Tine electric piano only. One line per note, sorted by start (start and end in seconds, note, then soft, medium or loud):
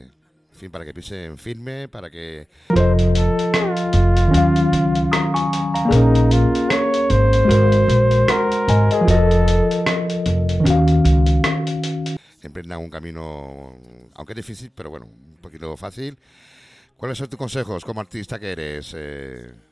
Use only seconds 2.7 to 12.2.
2.70 4.27 F3 medium
2.70 4.28 F4 medium
2.77 4.30 A4 medium
2.77 4.32 D#5 medium
4.28 5.85 D#3 medium
4.28 5.86 C#4 medium
4.34 5.88 F#3 medium
4.34 5.12 F5 medium
5.12 5.33 A#5 soft
5.12 5.33 D#6 medium
5.34 5.72 G#5 medium
5.34 5.72 C#6 medium
5.74 6.12 F5 soft
5.74 6.11 A#5 medium
5.85 7.42 A#3 medium
5.85 7.44 G#4 medium
5.92 7.48 C#4 medium
5.92 7.46 A#4 medium
7.45 9.01 G#3 medium
7.45 9.03 F#4 medium
7.51 8.27 A#4 medium
7.51 8.29 C5 medium
8.29 8.66 F#5 soft
8.29 8.65 C6 medium
8.69 8.90 D#5 medium
8.69 8.90 G#5 medium
8.92 9.29 A#4 medium
8.92 9.09 D#5 medium
9.01 10.58 F3 medium
9.01 10.60 F4 medium
9.08 9.14 F#4 medium
9.08 10.63 D#5 medium
9.15 10.65 A4 medium
10.60 12.17 D#3 medium
10.60 12.17 C#4 medium
10.67 12.17 F#4 medium
10.67 12.17 F5 medium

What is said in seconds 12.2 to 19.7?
emprendan un camino, aunque es difícil, pero bueno, un poquito fácil. ¿Cuáles son tus consejos como artista que eres, eh,